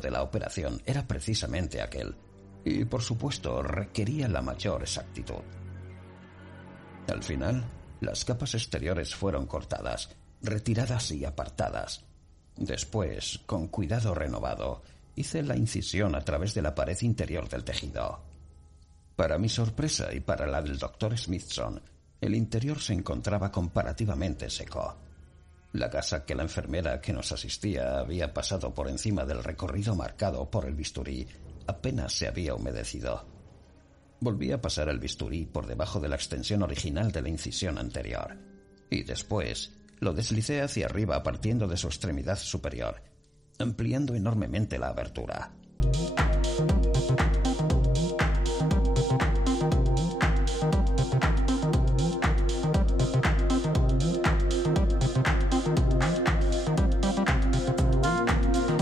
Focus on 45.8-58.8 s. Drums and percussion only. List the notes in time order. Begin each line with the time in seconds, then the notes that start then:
45.83 closed hi-hat
45.94 open hi-hat
46.08 closed hi-hat
46.18 kick, clap, closed hi-hat
46.33 closed hi-hat
46.44 open hi-hat
46.58 closed hi-hat
46.69 kick, closed hi-hat
46.83 closed hi-hat
46.94 open hi-hat
47.08 closed hi-hat
47.19 kick, clap, closed hi-hat
47.34 closed hi-hat
47.45 open hi-hat
47.59 closed hi-hat
47.70 kick, closed hi-hat
47.84 closed hi-hat
47.95 open hi-hat
48.09 closed hi-hat
48.20 kick, clap, closed hi-hat
48.35 closed hi-hat
48.46 open hi-hat
48.60 closed hi-hat
48.71 kick, closed hi-hat
48.85 closed hi-hat
48.96 open hi-hat
49.10 closed hi-hat
49.21 kick, clap, closed hi-hat
49.35 closed hi-hat
49.47 open hi-hat
49.61 closed hi-hat
49.72 kick, closed hi-hat
49.86 closed hi-hat
49.97 open hi-hat
50.11 closed hi-hat
50.22 kick, clap, closed hi-hat
50.36 closed hi-hat
50.47 open hi-hat
50.61 closed hi-hat
50.73 kick, closed hi-hat
50.87 closed hi-hat
50.98 open hi-hat
51.12 closed hi-hat
51.23 kick, clap, closed hi-hat
51.37 closed hi-hat
51.48 open hi-hat
51.62 closed hi-hat
51.73 kick, closed hi-hat
51.87 closed hi-hat
51.99 open hi-hat
52.13 closed hi-hat
52.23 kick, clap, closed hi-hat
52.38 closed hi-hat
52.49 open hi-hat
52.63 closed hi-hat
52.74 kick, closed hi-hat
52.88 closed hi-hat
52.99 open hi-hat
53.14 closed hi-hat
53.24 kick, clap, closed hi-hat
53.39 closed hi-hat
53.50 open hi-hat
53.64 closed hi-hat
53.75 kick, closed hi-hat
53.89 closed hi-hat
54.00 open hi-hat
54.14 closed hi-hat
54.25 kick, clap, closed hi-hat
54.40 closed hi-hat
54.51 open hi-hat
54.65 closed hi-hat
54.76 kick, closed hi-hat
54.90 closed hi-hat
55.01 open hi-hat
55.15 closed hi-hat
55.26 kick, clap, closed hi-hat
55.41 closed hi-hat
55.52 open hi-hat
55.66 closed hi-hat
55.77 kick, closed hi-hat
55.91 closed hi-hat
56.02 clap, open hi-hat
56.16 closed hi-hat
56.27 kick, clap, closed hi-hat
56.41 open hi-hat
56.52 open hi-hat
56.66 closed hi-hat
56.77 kick, closed hi-hat
56.92 closed hi-hat
57.03 open hi-hat
57.17 closed hi-hat
57.28 kick, clap, closed hi-hat
57.42 closed hi-hat
57.53 open hi-hat
57.67 closed hi-hat
57.78 kick, closed hi-hat, shaker
57.92 closed hi-hat
58.03 snare, open hi-hat, shaker
58.18 closed hi-hat
58.28 kick, snare, clap, closed hi-hat, shaker
58.43 closed hi-hat
58.54 open hi-hat, shaker
58.68 snare, closed hi-hat